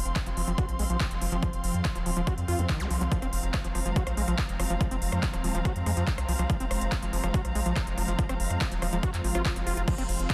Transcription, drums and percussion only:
0.05 closed hi-hat soft
0.16 kick loud
0.16 clap loud
0.16 closed hi-hat medium
0.26 closed hi-hat medium
0.37 open hi-hat loud
0.48 closed hi-hat soft
0.58 kick loud
0.58 closed hi-hat medium
0.69 closed hi-hat soft
0.79 open hi-hat loud
0.90 closed hi-hat medium
1.00 kick loud
1.00 clap loud
1.00 closed hi-hat medium
1.11 closed hi-hat medium
1.22 open hi-hat loud
1.32 closed hi-hat medium
1.43 kick loud
1.43 closed hi-hat medium
1.53 closed hi-hat soft
1.64 open hi-hat loud
1.74 closed hi-hat soft
1.85 kick loud
1.85 clap loud
1.85 closed hi-hat medium
1.95 closed hi-hat soft
2.06 open hi-hat loud
2.17 closed hi-hat medium
2.27 kick loud
2.27 closed hi-hat medium
2.38 closed hi-hat soft
2.48 open hi-hat loud
2.59 closed hi-hat soft
2.69 kick loud
2.69 clap loud
2.69 closed hi-hat medium
2.80 closed hi-hat soft
2.91 open hi-hat loud
3.01 closed hi-hat medium
3.12 kick loud
3.12 closed hi-hat medium
3.22 cross-stick soft
3.22 closed hi-hat soft
3.33 open hi-hat loud
3.43 closed hi-hat soft
3.54 kick loud
3.54 cross-stick medium
3.54 clap loud
3.54 closed hi-hat medium
3.64 closed hi-hat soft
3.75 cross-stick soft
3.75 open hi-hat loud
3.86 closed hi-hat medium
3.96 kick loud
3.96 closed hi-hat medium
4.07 cross-stick medium
4.07 closed hi-hat soft
4.17 open hi-hat loud
4.28 cross-stick soft
4.28 closed hi-hat medium
4.38 kick loud
4.38 clap loud
4.38 closed hi-hat medium
4.49 closed hi-hat soft
4.60 cross-stick medium
4.60 open hi-hat loud
4.70 closed hi-hat medium
4.81 kick loud
4.81 cross-stick soft
4.81 closed hi-hat medium
4.91 closed hi-hat medium
5.02 open hi-hat loud
5.12 cross-stick medium
5.12 closed hi-hat soft
5.23 kick loud
5.23 clap loud
5.23 closed hi-hat medium
5.34 cross-stick soft
5.34 closed hi-hat medium
5.44 open hi-hat loud
5.55 closed hi-hat medium
5.65 kick loud
5.65 cross-stick medium
5.65 closed hi-hat medium
5.76 closed hi-hat medium
5.86 cross-stick soft
5.86 open hi-hat loud
5.97 closed hi-hat medium
6.07 kick loud
6.07 clap loud
6.07 closed hi-hat medium
6.18 cross-stick medium
6.18 closed hi-hat medium
6.29 open hi-hat loud
6.39 cross-stick soft
6.39 closed hi-hat medium
6.50 kick loud
6.50 closed hi-hat medium
6.60 closed hi-hat medium
6.71 cross-stick medium
6.71 open hi-hat loud
6.81 closed hi-hat medium
6.92 kick loud
6.92 cross-stick soft
6.92 clap loud
6.92 closed hi-hat medium
7.03 closed hi-hat medium
7.13 open hi-hat loud
7.24 cross-stick medium
7.24 closed hi-hat medium
7.34 kick loud
7.34 closed hi-hat medium
7.45 cross-stick soft
7.45 closed hi-hat medium
7.55 open hi-hat loud
7.66 closed hi-hat medium
7.76 kick loud
7.76 cross-stick medium
7.76 clap loud
7.76 closed hi-hat medium
7.87 closed hi-hat medium
7.98 cross-stick soft
7.98 open hi-hat loud
8.08 closed hi-hat medium
8.19 kick loud
8.19 closed hi-hat medium
8.29 cross-stick medium
8.29 closed hi-hat medium
8.40 open hi-hat loud
8.50 cross-stick soft
8.50 closed hi-hat medium
8.61 kick loud
8.61 clap loud
8.61 closed hi-hat medium
8.72 closed hi-hat medium
8.82 cross-stick medium
8.82 open hi-hat loud
8.93 closed hi-hat medium
9.03 kick loud
9.03 cross-stick soft
9.03 closed hi-hat medium
9.14 clap soft
9.14 closed hi-hat medium
9.24 open hi-hat loud
9.35 cross-stick medium
9.35 closed hi-hat medium
9.45 kick loud
9.45 clap loud
9.45 closed hi-hat medium
9.56 cross-stick soft
9.56 closed hi-hat medium
9.67 open hi-hat loud
9.77 closed hi-hat medium
9.88 kick loud
9.88 closed hi-hat medium
9.88 crash medium
9.98 cross-stick soft
9.98 closed hi-hat medium
10.09 open hi-hat loud
10.19 closed hi-hat medium
10.30 kick loud
10.30 cross-stick medium
10.30 clap loud
10.30 closed hi-hat medium

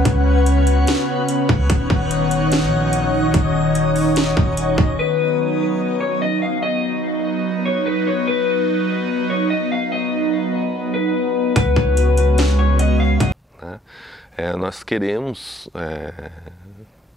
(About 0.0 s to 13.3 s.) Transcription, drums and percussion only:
0.05 kick loud
0.05 closed hi-hat medium
0.46 closed hi-hat medium
0.67 closed hi-hat medium
0.87 snare loud
0.87 closed hi-hat medium
1.29 closed hi-hat medium
1.49 kick loud
1.70 kick loud
1.70 closed hi-hat medium
1.90 kick medium
2.11 closed hi-hat medium
2.31 closed hi-hat medium
2.52 snare loud
2.52 closed hi-hat medium
2.93 closed hi-hat medium
3.34 kick loud
3.34 closed hi-hat medium
3.75 closed hi-hat medium
3.96 open hi-hat medium
4.16 snare loud
4.16 closed hi-hat medium
4.37 kick loud
4.57 closed hi-hat medium
4.78 kick loud
11.56 kick loud
11.56 closed hi-hat medium
11.76 kick loud
11.97 closed hi-hat medium
12.17 closed hi-hat medium
12.38 snare loud
12.38 closed hi-hat medium
12.79 closed hi-hat medium
13.20 kick loud
13.20 closed hi-hat medium

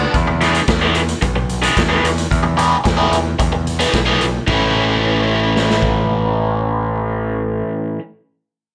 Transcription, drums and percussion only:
0.14 kick medium
0.14 closed hi-hat soft
0.41 snare soft
0.41 closed hi-hat soft
0.55 closed hi-hat soft
0.68 kick medium
0.68 snare medium
0.68 closed hi-hat soft
0.95 closed hi-hat medium
1.09 closed hi-hat medium
1.22 kick loud
1.22 closed hi-hat medium
1.50 closed hi-hat soft
1.63 closed hi-hat soft
1.77 kick medium
1.77 snare medium
1.77 closed hi-hat medium
2.05 closed hi-hat medium
2.18 closed hi-hat medium
2.31 kick medium
2.31 closed hi-hat medium
2.59 closed hi-hat medium
2.85 kick medium
2.85 snare medium
2.85 closed hi-hat medium
3.13 closed hi-hat medium
3.40 kick medium
3.40 closed hi-hat medium
3.67 closed hi-hat soft
3.80 closed hi-hat soft
3.94 kick medium
3.94 snare medium
3.94 closed hi-hat soft
4.21 closed hi-hat soft
4.48 kick medium
4.48 crash medium
5.57 snare soft
5.70 snare medium
5.82 kick medium

